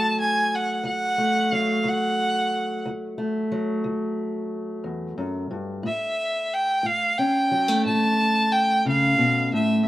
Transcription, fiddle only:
Already playing: A5
0.20 G#5
0.55 F#5
0.87 F#5
1.54 F5
1.88 F#5
5.87 E5
6.53 G5
6.86 F5
7.18 G5
7.85 A5
8.52 G5
8.88 F5
9.54 E5

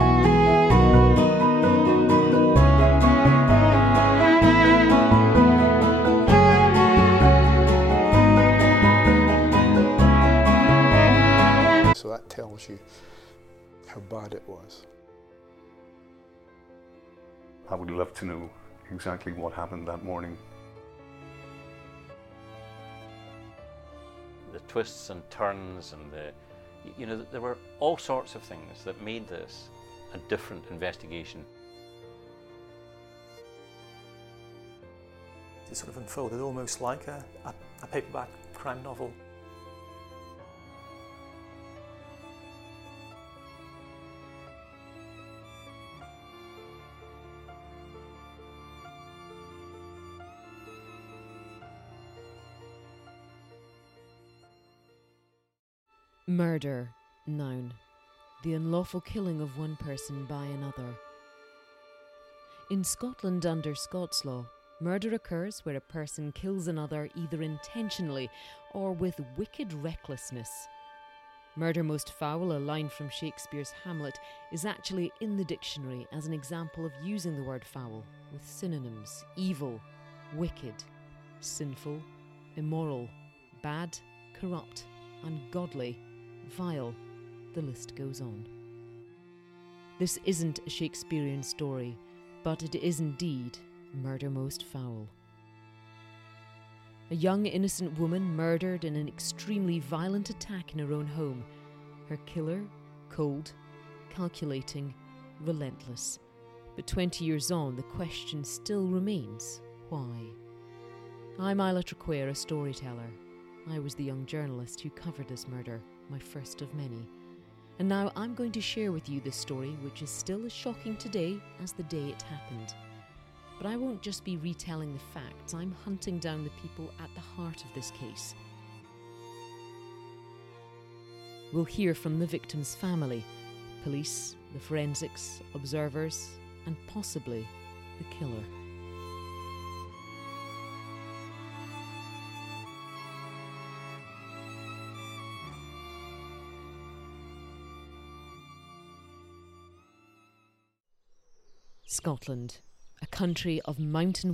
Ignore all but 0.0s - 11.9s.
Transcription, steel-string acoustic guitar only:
Already playing: E2 B2 E3 F#4
0.01 B3
0.24 E3
0.48 B3
0.70 B2 D#3 B3 D#4
0.93 D#4
1.16 D#3
1.62 F#2
1.86 F#4
2.08 D#3
2.32 D#4

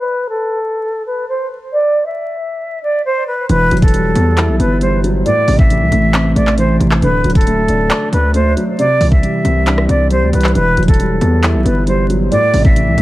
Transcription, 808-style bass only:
3.49 E1
3.71 E1
4.16 E2
4.49 B1
4.60 G1
5.48 A1
5.81 C2
5.92 A1
6.36 A1
6.80 A1
7.02 D1
7.24 D1
7.68 D1
8.13 D2
9.01 C2
9.45 C2
9.89 C2
10.22 D2
10.33 C2
10.55 E1
10.77 E1
11.21 E2
11.54 B1
11.65 G1
12.54 A1
12.87 C2
12.98 A1

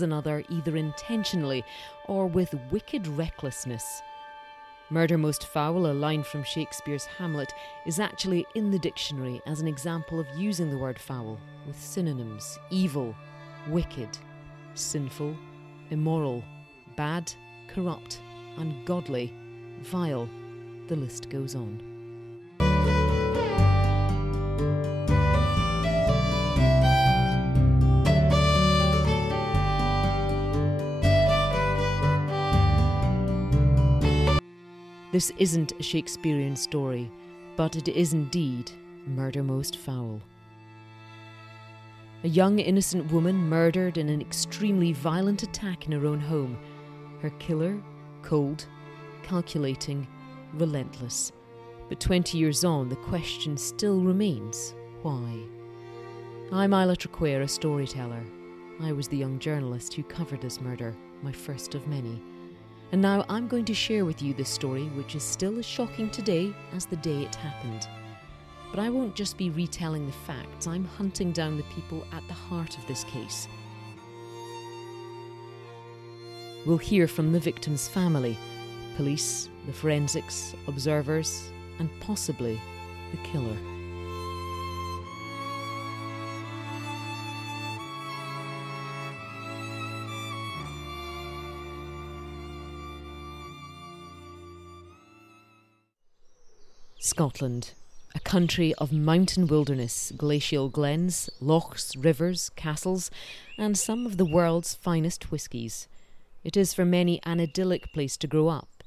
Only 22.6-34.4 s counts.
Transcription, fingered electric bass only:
Already playing: D2
23.58 G1
25.08 D2
25.57 A1
26.06 B1
26.56 C2
27.06 B1
27.55 C2
28.05 D2
29.54 G1
31.03 G1
32.52 D2
33.01 B1
33.51 C2
34.01 D2

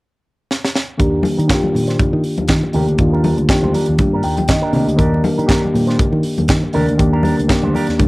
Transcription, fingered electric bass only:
1.00 D#2
1.39 D#3
1.74 A#2
2.13 D#3
2.38 D#2
2.49 D#3
2.74 D#2
2.88 D2
2.99 D#2
3.38 D2
3.63 D2
3.89 D#2
3.99 G2
4.24 D#2
4.49 D#3
4.73 C3
4.87 D2
4.99 D#2
5.39 D#3
5.74 A#2
6.12 D#3
6.39 D#2
6.49 D#3
6.75 D#2
6.89 D2
7.00 D#2
7.39 D2
7.64 D2
7.89 D#2
8.00 G2

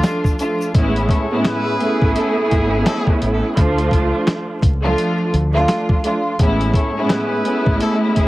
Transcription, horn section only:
1.10 C#4 A4 C#5
1.45 E4 G#4 B4
2.16 C#4 E4 A4
2.50 C#4 E4 G#4
2.86 C#4 E4 A4
6.74 C#4 A4 C#5
7.09 E4 G#4 B4
7.81 C#4 E4 A4
8.16 C#4 E4 G#4

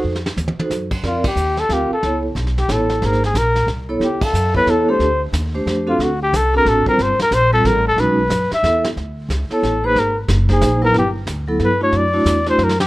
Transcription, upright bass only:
0.04 F2
0.37 D#2
0.58 muted upright bass stroke
0.70 F#2
1.03 F2
1.36 D#2
1.69 D2
1.91 muted upright bass stroke
2.03 C#2
2.35 B1
2.68 A1
3.02 G#1
3.34 A#1
3.67 C2
4.00 C#2
4.33 F#2
4.66 E2
4.99 D2
5.32 D#2
5.66 F2
5.99 D2
6.33 C2
6.65 A1
6.87 muted upright bass stroke
6.98 G1
7.19 muted upright bass stroke
7.31 A#1
7.64 A1
7.96 B1
8.29 F#2
8.51 muted upright bass stroke
8.63 E2
8.96 D2
9.29 C#2
9.49 muted upright bass stroke
9.62 A1
9.95 G#1
10.28 F#1
10.61 A#1
10.93 G1
11.27 D2
11.59 G2
11.92 F#2
12.25 E2
12.58 F#2

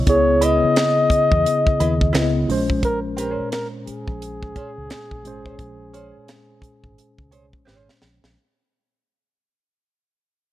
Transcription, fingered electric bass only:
0.07 C#2
0.64 muted fingered electric bass stroke
1.10 muted fingered electric bass stroke
1.32 E2
1.81 D#2
2.14 C#2
2.49 A#1
3.40 muted fingered electric bass stroke
3.88 muted fingered electric bass stroke
4.08 A#1
4.56 muted fingered electric bass stroke
4.78 C#2
5.12 A#1
5.25 G#1
5.59 A#1
6.16 muted fingered electric bass stroke
6.62 muted fingered electric bass stroke
6.84 G#1
7.19 C#2
7.33 C2
7.54 A#1
7.67 G#1
8.02 A#1
8.23 A#1

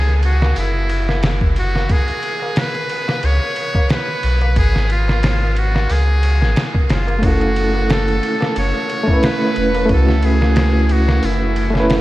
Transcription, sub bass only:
Already playing: C#2
0.57 F#1
3.23 C#2
4.23 B1
4.56 G#1
5.90 C#2
6.42 G#1
6.90 F#1
8.57 F#1
9.57 E1
9.90 C#2
11.23 F#1

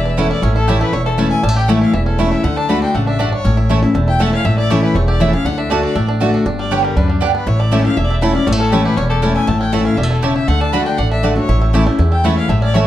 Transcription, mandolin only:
0.17 A3 E4 C#5 A5
0.67 A3 E4 C#5 A5
1.18 A3 E4 C#5 A5
1.68 A3 E4 C#5 A5
2.19 A3 E4 C#5 A5
2.69 A3 F#4 D5 A5
3.19 A3 F#4 D5 A5
3.69 A3 E4 C#5 A5
4.20 A3 E4 C#5 A5
4.70 A3 E4 C#5 A5
5.20 A3 E4 C#5 A5
5.70 A3 F#4 D5 A5
6.20 A3 F#4 D5 A5
6.71 B3 G4 D5 G5
7.21 B3 G4 D5 G5
7.72 A3 E4 C#5 A5
8.22 A3 E4 C#5 A5
8.72 A3 E4 C#5 A5
9.22 A3 E4 C#5 A5
9.72 A3 E4 C#5 A5
10.22 A3 E4 C#5 A5
10.73 A3 F#4 D5 A5
11.23 A3 F#4 D5 A5
11.74 A3 E4 C#5 A5
12.24 A3 E4 C#5 A5
12.75 A3 E4 C#5 A5

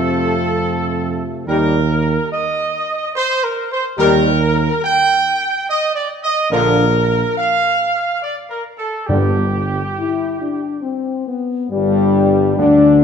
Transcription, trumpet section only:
Already playing: A4
1.48 A#4
2.31 D#5
3.15 C5
3.43 A#4
3.71 C5
3.98 A#4
4.84 G5
5.69 D#5
5.94 D5
6.23 D#5
6.51 A#4
7.37 F5
8.23 D5
8.50 A#4
8.78 A4
9.07 G4
11.71 G3
12.59 D4

